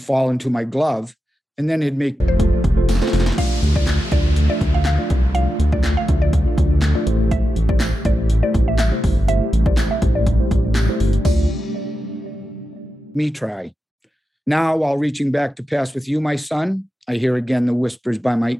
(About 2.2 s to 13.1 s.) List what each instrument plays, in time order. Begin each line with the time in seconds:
Already playing: analog synth bass F1, ambient pad C3 F3 A3 F4 G4
2.28 synth pluck C5
2.39 tine electric piano F4 A4 C5, kick, closed hi-hat
2.64 analog synth bass F1, kick, closed hi-hat
2.77 tine electric piano F4 A4 C5
2.89 snare, closed hi-hat, tambourine
2.95 snare
3.02 tine electric piano F4 A4 C5, snare
3.07 snare
3.13 analog synth bass F1, snare, open hi-hat
3.20 snare
3.26 snare
3.32 snare
3.38 ambient pad D3 F3 A3 F4 A4, tine electric piano A3 D4 F4 D5, synth pluck F5, kick, closed hi-hat, crash, downlifter
3.63 analog synth bass D2, closed hi-hat
3.75 tine electric piano A3 D4 F4 D5, synth pluck D5, kick
3.87 snare, clap, closed hi-hat
4.12 analog synth bass D2, tine electric piano A3 D4 F4 D5, synth pluck D5, kick, closed hi-hat
4.36 closed hi-hat
4.49 tine electric piano A3 D4 F4 E5, synth pluck D5
4.61 analog synth bass D2, kick, closed hi-hat
4.74 synth pluck F5
4.85 synth pluck F5, snare, clap, closed hi-hat
4.98 tine electric piano A3 D4 F4 D5
5.10 analog synth bass C2, kick, closed hi-hat
5.34 tine electric piano A3 D4 F4 D5, ambient pad G4, synth pluck F5, closed hi-hat
5.59 analog synth bass D2, closed hi-hat
5.72 tine electric piano A3 D4 F4 D5, synth pluck D5, kick
5.83 snare, clap, closed hi-hat
5.97 synth pluck F5
6.08 analog synth bass D2, tine electric piano A3 D4 F4 E5, kick, closed hi-hat
6.22 synth pluck D5
6.33 kick, closed hi-hat
6.46 tine electric piano A3 D4 F4 D5
6.58 analog synth bass D2, kick, closed hi-hat
6.82 snare, clap, closed hi-hat
6.95 tine electric piano A3 D4 F4 D5
7.07 analog synth bass A1, ambient pad C3 G3 E4, tine electric piano A3 E4 G4 C5, closed hi-hat
7.31 synth pluck E5, kick, closed hi-hat
7.56 analog synth bass A1, closed hi-hat
7.69 tine electric piano A3 E4 G4 C5, synth pluck D5, kick
7.80 snare, clap, closed hi-hat, tambourine
8.05 analog synth bass A1, tine electric piano A3 E4 G4 C5, synth pluck D5, kick, closed hi-hat
8.30 closed hi-hat
8.43 tine electric piano A3 E4 G4 C5, synth pluck D5
8.54 analog synth bass A1, kick, closed hi-hat
8.68 synth pluck E5
8.78 synth pluck E5, snare, clap, closed hi-hat, tambourine
8.92 tine electric piano A3 E4 G4 C5
9.04 analog synth bass G1, ambient pad D4, kick, open hi-hat
9.28 tine electric piano A3 E4 G4 C5, synth pluck E5, closed hi-hat
9.53 analog synth bass A1, closed hi-hat
9.66 tine electric piano A3 E4 G4 C5, synth pluck D5, kick
9.77 snare, clap, closed hi-hat, tambourine
9.91 synth pluck E5
10.02 analog synth bass A1, tine electric piano A3 E4 G4 C5, kick, closed hi-hat
10.15 synth pluck D5
10.27 kick, closed hi-hat
10.40 tine electric piano A3 E4 G4 C5
10.51 analog synth bass A1, kick, closed hi-hat
10.75 snare, clap, closed hi-hat, tambourine
10.89 tine electric piano A3 E4 G4 C5
11.00 analog synth bass G1, open hi-hat
11.13 closed hi-hat
11.25 analog synth bass D2, tine electric piano A3 D4 F4 D5, synth pluck D5, kick, crash, tambourine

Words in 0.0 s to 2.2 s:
fall into my glove, and then it'd make